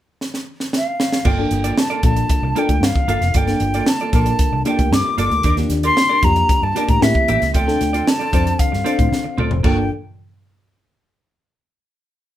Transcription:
0.21 snare
0.34 snare
0.60 snare
0.73 F5, snare
1.00 snare
1.12 snare
1.25 G1 A#3 F4 A4 D5 G5, kick, crash
1.39 A#3 D4 F4 A4, muted clean electric guitar stroke
1.51 G1, muted clean electric guitar stroke, closed hi-hat
1.64 A#3 F4 A4 D5, closed hi-hat
1.78 A5, muted clean electric guitar stroke, snare
1.90 A#3 F4 A4 D5, closed hi-hat
2.03 A#1 A#3 D4 F4 A4 A5, muted clean electric guitar stroke, kick, closed hi-hat
2.16 muted clean electric guitar stroke, closed hi-hat
2.29 muted clean electric guitar stroke, kick, closed hi-hat
2.42 C2, muted clean electric guitar stroke
2.56 A#3 D4 F4 A4 D5 G5, closed hi-hat
2.69 D2, muted clean electric guitar stroke, kick, closed hi-hat
2.81 G2, snare
2.85 F5
2.95 muted clean electric guitar stroke, kick
3.08 G1 A#3 F4 A4 F5, closed hi-hat
3.21 F1, muted clean electric guitar stroke, snare, closed hi-hat
3.34 G1 A#3 F4 A4 D5 G5, kick, closed hi-hat
3.47 A#3 D4 F4 A4, snare, closed hi-hat
3.60 G1, muted clean electric guitar stroke, closed hi-hat
3.74 A#3 F4 A4 D5, closed hi-hat
3.86 A5, muted clean electric guitar stroke, snare
4.00 A#3 F4 A4 D5, closed hi-hat
4.13 A#1 A#3 D4 F4 A4 A#4 D5 A5, kick, closed hi-hat
4.26 muted clean electric guitar stroke, closed hi-hat
4.39 kick, closed hi-hat
4.52 C2, muted clean electric guitar stroke
4.65 A#3 D4 F4 G4 A4 D5 G5, closed hi-hat
4.79 D2, muted clean electric guitar stroke, kick, closed hi-hat
4.91 G2 D6, snare
5.05 muted clean electric guitar stroke
5.18 G1 A#3 F4 A4 D5 D6, closed hi-hat
5.31 D2, muted clean electric guitar stroke, closed hi-hat
5.43 D#2 D4 G4 A#4 D5, kick, closed hi-hat
5.57 A#3 D4 F4 G4, muted clean electric guitar stroke, snare, closed hi-hat
5.69 D#2, muted clean electric guitar stroke, snare, closed hi-hat
5.83 D4 G4 A#4 D5 C6, closed hi-hat
5.97 muted clean electric guitar stroke, snare
6.09 D4 G4 A#4 D5
6.23 F2 A#3 D4 F4 G4 A#5, muted clean electric guitar stroke, kick, closed hi-hat
6.36 muted clean electric guitar stroke, closed hi-hat
6.49 muted clean electric guitar stroke, kick, closed hi-hat
6.62 G2 A5, muted clean electric guitar stroke
6.75 A#3 D4 F4 G4 A#4 D5, closed hi-hat
6.88 A2 A#5, muted clean electric guitar stroke, kick, closed hi-hat
7.01 A2 A#3 C#4 E4 G4 E5, snare
7.15 muted clean electric guitar stroke, kick
7.28 A1 A#3 E4 G4 E5, closed hi-hat
7.42 C#2, muted clean electric guitar stroke, snare, closed hi-hat
7.54 D2 C4 F4 A4 D5 G5, kick, closed hi-hat
7.67 C4 D4 F4 A4, snare
7.80 D2, muted clean electric guitar stroke, snare, closed hi-hat
7.93 C4 F4 A4 D5, closed hi-hat
8.07 A5, muted clean electric guitar stroke, snare
8.19 C4 F4 A4 D5, closed hi-hat
8.33 F2 C4 D4 F4 A4 C5 D5, kick, closed hi-hat
8.47 muted clean electric guitar stroke, closed hi-hat
8.59 F5, kick, closed hi-hat
8.72 G2, muted clean electric guitar stroke, snare
8.84 C4 D4 F4 A4 C5 D5, closed hi-hat
8.98 A2, muted clean electric guitar stroke, kick, closed hi-hat
9.12 D3, snare
9.24 muted clean electric guitar stroke
9.38 D2 C4 F4 A4 D5, mid tom
9.51 F1, muted clean electric guitar stroke, floor tom
9.63 G1 A#3 D4 F4 A4 D5 G5, kick, china

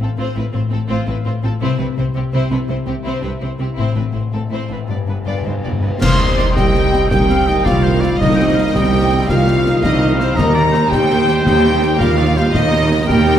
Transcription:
Already playing: A2 C4 C5
0.00 A1 A2 C4 A4 F5
0.18 A1 A2 C4 F4 C5
0.35 A1 A2 C4 E4 F4 B4
0.52 A1 A2 C4 F4 C5
0.70 A1 A2 C4 A4
0.88 A1 A2 C4 F4 C5
1.06 A1 A2 C4 E4 B4 F5
1.25 A1 A2 C4 F4 C5
1.42 A1 A2 C4 F4 A4
1.61 C2 C3 C4 E4 C5
1.78 C2 C3 C4 D4 B4
1.98 C2 C3 C4 E4 C5
2.15 C2 C3 C4 G4 E5
2.33 C2 C3 C4 E4 C5
2.51 C2 C3 C4 D4 E4 B4
2.68 C2 C3 G3 C4 E4 C5
2.87 C2 C3 C4 G4
3.04 C2 C3 C4 E4 C5
3.21 C2 C3 C4 D4 B4 E5
3.40 C2 C3 C4 E4 C5
3.59 C2 C3 C4 E4 G4
3.75 A1 A2 C4 E4
3.80 C5
3.95 A1 A2 C4 D4 B4
4.14 A1 A2 C4 E4 C5
4.32 A1 A2 C4 A4 E5
4.50 A1 A2 C4 E4 C5
4.69 A1 A2 C4 D4 E4 B4
4.88 G1 G2 B3 F4 D5
4.97 G2
5.05 G1 G2 B3 D4
5.10 G2 B4
5.19 G2
5.25 G1 G2 B3 F4 B4 D5
5.34 G2
5.41 G2 D#4 F5
5.46 G1 G2 B3 C5
5.57 G2
5.63 G1 G2 B3 F4 D5
5.72 G2
5.80 G1 G2 B3 D4 B4
5.88 G2
6.01 C2 C3 D#3 D#4 C5 F5 C6, concert bass drum, snare, crash
6.11 G3
6.19 G3 C4 D#4 D#5
6.29 G4
6.37 D#3 D#4 D5 D#5, snare
6.46 G4
6.55 C2 G3 C4 G4 D#5 G5, concert bass drum, snare
6.65 D#6
6.74 D#3 D#4 G5, snare
6.84 D#6
6.91 G3 C4 G5, snare
7.10 C2 D#3 D#4 G4 G5, concert bass drum, snare
7.20 D#5
7.29 G3 C4 G4 F5, snare
7.38 G3
7.47 D#3 D#4 D#5, snare
7.57 G3
7.64 C2 G3 C4 D#4 F4 D5 F5, concert bass drum, snare
7.75 G3
7.83 D#3 D#4 C5
7.94 G3
8.00 G3 C4 D#4 D5, snare
8.12 G3
8.19 C2 C3 D#3 D#4 D#5, concert bass drum, snare
8.36 G3 G5
8.40 C4
8.49 G4
8.54 F5
8.58 D#3 D#4 D#5
8.67 G4
8.73 C2 G3 C4 G4 D#5 G5, concert bass drum, snare
8.85 D#6
8.93 D#3 D#4 G5
9.13 G3 C4
9.20 D#6
9.29 C2 D#3 D#4 F4 F5 G5, concert bass drum, snare
9.38 D#5
9.47 G3 C4 G4, snare
9.57 G3
9.66 D#3 D#4, snare
9.76 G3
9.83 C2 G3 C4 D#4 D#5, concert bass drum, snare
9.93 G3
10.00 D#3 D#4
10.11 G3
10.18 G3 C4 D#4 C5, snare
10.29 G3
10.37 D#2 D#3 A#3 D#4 A#4 D#5 A#5, concert bass drum, snare, crash
10.48 D#4
10.54 G3 A#3 G4 D5
10.66 G4
10.72 A#3 D#4 C5 D#5, snare
10.83 A#4
10.90 D#2 G3 G4 G5, concert bass drum, snare
11.02 D#6
11.09 A#3 D#4 G5, snare
11.20 D#6
11.27 G3 G4 G5, snare
11.37 D#6
11.45 D#2 A#3 D#4 G4 G5, concert bass drum, snare
11.56 D#5
11.63 G3 G4, snare
11.74 D#4
11.81 A#3 D#4, snare
11.93 D#4
11.98 D#2 G3 A#3 F4 G4 A#4 F5, concert bass drum, snare
12.10 D#4
12.16 A#3 D#4 D5
12.28 D#4
12.35 G3 A#3 G4 C5, snare
12.46 D#4
12.53 D#2 D#3 A#3 D#4 D#5, concert bass drum, snare
12.64 A#3
12.70 G3 D#4 G4
12.82 G4
12.88 A#3 D#4
13.00 A#4
13.07 D#2 G3 G4 A#4 G5, concert bass drum, snare
13.18 D#6
13.25 A#3 D#4
13.35 D#6

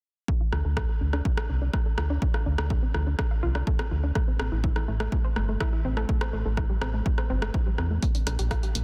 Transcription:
0.28 D4, kick
0.41 F4
0.53 D2 F4, cross-stick
0.65 D2 A4
0.77 A4, kick, cross-stick
0.89 A4
1.01 D2 D4
1.13 D4, cross-stick
1.25 D4, kick
1.37 F5, cross-stick
1.49 C2 D4
1.62 D4
1.74 A4, kick, cross-stick
1.86 A4
1.98 D2 F4, cross-stick
2.10 D4
2.22 D4, kick
2.34 F5, cross-stick
2.46 D2 D4
2.58 D2 D4, cross-stick
2.70 A4, kick
2.83 C4
2.94 D2 F4, cross-stick
3.07 D4
3.19 D4, kick, cross-stick
3.31 F5
3.43 C2 F4
3.55 D4, cross-stick
3.67 A4, kick
3.79 C4, cross-stick
3.91 D2 F4
4.04 D4
4.15 A3, kick, cross-stick
4.28 C4
4.40 A1 C4, cross-stick
4.52 A1 E4
4.64 E4, kick
4.76 E4, cross-stick
4.88 A1 A3
5.00 A3, cross-stick
5.12 A3, kick
5.24 C5
5.36 G1 A3, cross-stick
5.49 A3
5.60 E4, kick, cross-stick
5.73 E4
5.85 A1 C4
5.97 A3, cross-stick
6.09 A3, kick
6.21 C5, cross-stick
6.33 A1 A3
6.45 A1 A3
6.57 E4, kick, cross-stick
6.70 G3
6.82 A1 C4, cross-stick
6.94 A3
7.06 A3, kick
7.18 C5, cross-stick
7.30 G1 C4
7.42 A3, cross-stick
7.54 E4, kick
7.66 G3
7.78 E2 C4, cross-stick
7.91 A3
8.03 A#3, kick, closed hi-hat
8.15 D4, closed hi-hat
8.27 A#1 D4, cross-stick, closed hi-hat
8.39 A#1 G4, closed hi-hat
8.51 F4, kick, cross-stick, closed hi-hat
8.63 G4, closed hi-hat
8.75 A#1 A#3, closed hi-hat

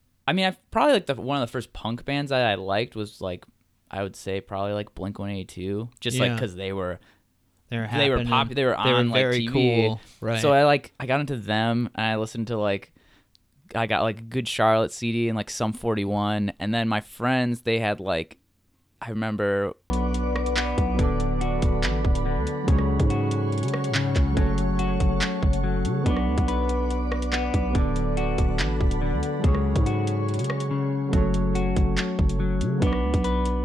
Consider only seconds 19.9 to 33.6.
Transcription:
Already playing: B1 F#3 B3 D4 B4 D5 F#5 D6
19.93 closed hi-hat
20.14 closed hi-hat
20.36 cross-stick
20.46 closed hi-hat
20.57 B3, clap
20.78 B1, kick, closed hi-hat
20.95 F#3 B3
20.99 D1 D3 D4 A4 F#5 B5, kick, closed hi-hat
21.03 D5
21.20 closed hi-hat
21.41 F#4, closed hi-hat
21.62 D1, kick, closed hi-hat
21.83 A1, clap, closed hi-hat
22.05 D1, kick
22.15 closed hi-hat
22.26 D3
22.36 D2
22.47 closed hi-hat
22.63 F#3 G#3
22.68 C#2 C#3 C#4 G#4 C#5 C#6, kick, closed hi-hat
22.72 C#5
22.78 cross-stick
23.00 G#2, kick, closed hi-hat
23.10 F#4, closed hi-hat
23.31 closed hi-hat
23.52 closed hi-hat
23.58 closed hi-hat
23.63 C#3, closed hi-hat
23.68 closed hi-hat
23.74 cross-stick
23.84 closed hi-hat
23.89 G#2
23.95 C#3, clap
24.16 C#2, kick, clap, closed hi-hat
24.32 F#3 A3
24.37 F#1 F#3 C#4 A4, kick, closed hi-hat
24.41 C#5
24.58 closed hi-hat
24.79 F#4, closed hi-hat
25.00 F#1, kick, closed hi-hat
25.21 clap, closed hi-hat
25.43 F#1, kick
25.53 closed hi-hat
25.64 F#3
25.85 C#3, closed hi-hat
26.02 F#3 B3
26.06 B1 B3 D4 B4 D5 D6, kick, closed hi-hat
26.10 D5
26.17 cross-stick
26.27 D2
26.38 B1, kick, closed hi-hat
26.48 B4, closed hi-hat
26.69 closed hi-hat
26.90 closed hi-hat
27.12 cross-stick
27.22 closed hi-hat
27.33 B3, clap
27.54 B1, kick, closed hi-hat
27.70 F#3 B3
27.75 D1 D3 D4 A4 F#5 B5, kick, closed hi-hat
27.79 D5
27.96 closed hi-hat
28.17 F#4, closed hi-hat
28.38 D1, kick, closed hi-hat
28.59 A1, clap, closed hi-hat
28.81 D1, kick
28.91 closed hi-hat
29.02 D3
29.12 D2
29.23 closed hi-hat
29.39 F#3 G#3
29.44 C#2 C#3 C#4 G#4 C#5 C#6, kick, closed hi-hat
29.48 C#5
29.55 cross-stick
29.76 G#2, kick, closed hi-hat
29.86 F#4, closed hi-hat
30.07 closed hi-hat
30.28 closed hi-hat
30.34 closed hi-hat
30.39 C#3, closed hi-hat
30.44 closed hi-hat
30.50 cross-stick
30.60 closed hi-hat
30.71 C#3
31.09 F#3 A3
31.13 F#1 F#3 C#4 A4, kick, closed hi-hat
31.18 C#5
31.34 closed hi-hat
31.55 F#4, closed hi-hat
31.76 F#1, kick, closed hi-hat
31.98 clap, closed hi-hat
32.19 F#1, kick
32.29 closed hi-hat
32.40 F#3
32.61 C#3, closed hi-hat
32.78 F#3 B3
32.82 B1 B3 D4 B4, kick, closed hi-hat
32.87 D5
32.93 cross-stick
33.03 D2
33.14 B1, kick, closed hi-hat
33.24 B4, closed hi-hat
33.45 closed hi-hat

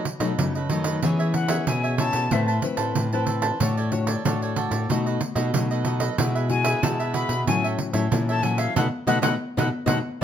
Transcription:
Already playing: B2
0.05 muted cavaquinho stroke, pandeiro
0.20 B2 F#3 A3 D#4 A4 B4 D#5, pandeiro
0.38 F#2 C#3 F#3 A3 D#4, pandeiro
0.55 A4 B4 D#5, pandeiro
0.69 D#3 F#3 A3 D#4 A4 B4 D#5, pandeiro
0.84 A4 B4 D#5, pandeiro
1.02 E3 B3 C#4 E4 G#4 C#5 E5, pandeiro
1.19 G#4 C#5 E5, pandeiro
1.34 F#5, muted cavaquinho stroke, pandeiro
1.48 B3 C#4 G#4 C#5 E5, pandeiro
1.67 B2 E4 G#4 C#5 E5 G#5, pandeiro
1.83 G#4 C#5 E5, pandeiro
1.98 B3 C#4 E4 G#4 C#5 E5 A5, pandeiro
2.13 B2, pandeiro
2.31 A2 A3 C4 E4 A4 B4 C5 E5 A5, pandeiro
2.48 B4 C5 A5, pandeiro
2.62 C4 E4 B4, muted cavaquinho stroke, pandeiro
2.77 A2 B4 C5 A5, pandeiro
2.95 A2 E3, pandeiro
3.12 C4 E4 B4 C5 A5, pandeiro
3.27 A4 B4 C5 A5, pandeiro
3.42 B4 C5 A5, pandeiro
3.60 A2 A3 D4 F#4 A4 C#5 D5, pandeiro
3.77 A4 C#5 D5, pandeiro
3.92 D4 F#4 C#5, muted cavaquinho stroke, pandeiro
4.07 A4 C#5 D5, pandeiro
4.25 A2 A3 D4 F#4 A4 C#5 D5, pandeiro
4.42 A4 C#5 D5, pandeiro
4.56 F#4 A4 C#5 D5, pandeiro
4.71 A2, pandeiro
4.89 B2 A3 D#4 F#4 A4 B4 D#5, pandeiro
5.06 A4 B4 D#5, pandeiro
5.21 muted cavaquinho stroke, pandeiro
5.35 B2 A3 D#4 F#4 A4 B4 D#5, pandeiro
5.54 B2 F#3 A3 D#4 F#4, pandeiro
5.71 A4 B4 D#5, pandeiro
5.85 A3 D#4 F#4 A4 B4 D#5, pandeiro
6.00 A4 B4 D#5, pandeiro
6.18 B2 G#3 E4 F#4 G#4 B4 E5, pandeiro
6.35 G#4 B4 E5, pandeiro
6.49 G#3 E4 F#4 G#5, muted cavaquinho stroke, pandeiro
6.64 G#4 B4 E5, pandeiro
6.82 B2 G#3 E4 F#4 G#4 B4 E5 A5, pandeiro
7.00 G#4 B4 E5, pandeiro
7.14 F#4 G#4 B4 E5 B5, pandeiro
7.29 B2, pandeiro
7.47 A2 F#3 C#4 E4 F#4 A4 C#5 E5 G#5, pandeiro
7.64 A4 C#5 E5, pandeiro
7.79 muted cavaquinho stroke, pandeiro
7.93 A2 F#3 C#4 E4 A4 C#5 E5, pandeiro
8.11 A#2 E3 F#3 C#4 E4, pandeiro
8.29 A4 C#5 E5 A5, pandeiro
8.43 F#3 C#4 E4 F#4 A4 C#5 E5 G#5, pandeiro
8.58 A4 C#5 E5 F5, pandeiro
8.76 B2 A3 B3 D#4 A4 B4 D#5 F#5, pandeiro
9.07 B2 A3 B3 D#4 A4 B4 D#5 F#5, pandeiro
9.22 B2 A3 B3 D#4 A4 B4 D#5 F#5, pandeiro
9.57 B2 A3 B3 D#4 A4 B4 D#5 F#5, pandeiro
9.86 B2 A3 B3 D#4 A4 B4 D#5 F#5, pandeiro

